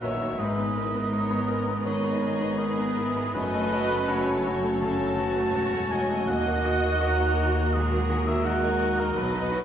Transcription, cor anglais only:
0.01 0.41 E5 medium
0.39 1.85 D#5 medium
1.85 2.60 C#5 medium
2.58 3.33 D#5 medium
3.34 4.51 B4 loud
4.81 5.93 A5 medium
5.91 6.27 G#5 loud
6.27 7.75 F#5 loud
7.73 8.29 D#5 medium
8.27 8.47 E5 medium
8.46 9.01 F#5 medium
9.00 9.16 A#4 medium
9.17 9.64 B4 loud

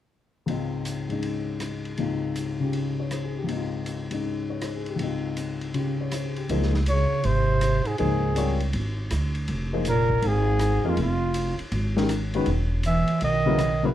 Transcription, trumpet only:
6.89 7.27 C#5 medium
7.26 7.88 C5 medium
7.87 7.99 G#4 medium
7.99 8.57 G#4 medium
9.89 10.29 A#4 medium
10.27 10.90 G#4 loud
10.89 11.00 F4 medium
11.02 11.58 F4 medium
12.87 13.21 E5 medium
13.24 13.88 D#5 medium
13.87 13.94 B4 medium

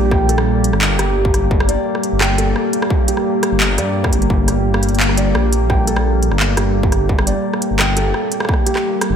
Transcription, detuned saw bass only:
0.00 0.72 A#1 medium
0.73 0.98 G1 loud
0.99 1.15 G1 loud
1.16 1.76 G1 medium
2.12 2.55 G1 loud
3.52 3.79 G1 loud
3.78 4.14 G2 medium
4.13 4.29 G1 loud
4.30 4.90 G1 loud
4.91 5.34 G1 medium
5.35 6.30 A#1 medium
6.31 6.56 G1 loud
6.57 6.73 G1 loud
6.74 7.34 G1 medium
7.71 8.13 G1 loud
9.10 9.16 G1 loud

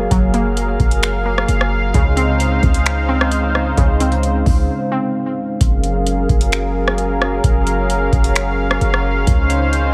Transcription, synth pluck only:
0.00 0.33 A#3 medium
0.11 1.48 F#3 loud
0.34 1.24 A#3 medium
1.26 1.94 A#3 medium
1.95 3.32 C#3 loud
2.17 3.07 C4 medium
3.09 3.99 C4 medium
3.78 5.15 C#3 loud
4.01 4.91 C4 medium
4.92 5.61 C4 medium

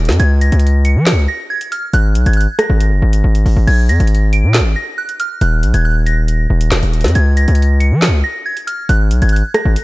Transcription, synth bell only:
0.00 0.15 A#6 medium
0.20 0.39 G#6 loud
0.41 0.82 A#6 medium
0.85 1.26 C#7 medium
1.28 1.48 A#6 medium
1.50 1.70 G#6 loud
1.72 1.92 F6 medium
1.94 2.24 F#6 loud
2.26 2.36 G#6 medium
2.37 2.57 F#6 medium
2.59 3.63 A#6 medium
3.67 3.87 G#6 loud
3.89 4.30 A#6 medium
4.33 4.74 D7 medium
4.76 4.96 A#6 medium
4.98 5.18 F#6 medium
5.20 5.39 F6 medium
5.42 5.72 F#6 loud
5.74 5.84 G#6 medium
5.85 6.05 F#6 medium
6.06 7.11 A#6 medium
7.15 7.35 G#6 loud
7.37 7.78 A#6 medium
7.80 8.21 C#7 medium
8.24 8.44 A#6 medium
8.46 8.65 G#6 medium
8.67 8.87 F6 medium
8.89 9.20 F#6 loud
9.22 9.32 G#6 medium
9.33 9.52 F#6 medium
9.54 9.83 A#6 medium

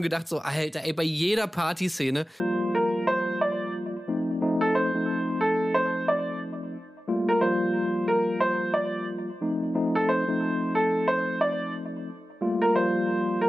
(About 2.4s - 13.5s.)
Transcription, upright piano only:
2.40 2.71 C5 medium
2.75 3.05 A#4 medium
3.07 3.38 C5 medium
3.41 3.71 D5 medium
4.61 4.73 A4 medium
4.75 5.38 C5 medium
5.41 5.71 A4 medium
5.74 6.05 C5 medium
6.08 6.38 D5 medium
7.29 7.40 A#4 medium
7.41 8.04 C5 medium
8.08 8.38 A#4 medium
8.40 8.71 C5 medium
8.74 9.04 D5 medium
9.95 10.07 A4 medium
10.09 10.71 C5 medium
10.75 11.05 A4 medium
11.08 11.38 C5 medium
11.41 11.71 D5 medium
12.62 12.74 A#4 medium
12.76 13.38 C5 medium
13.41 13.48 A#4 medium

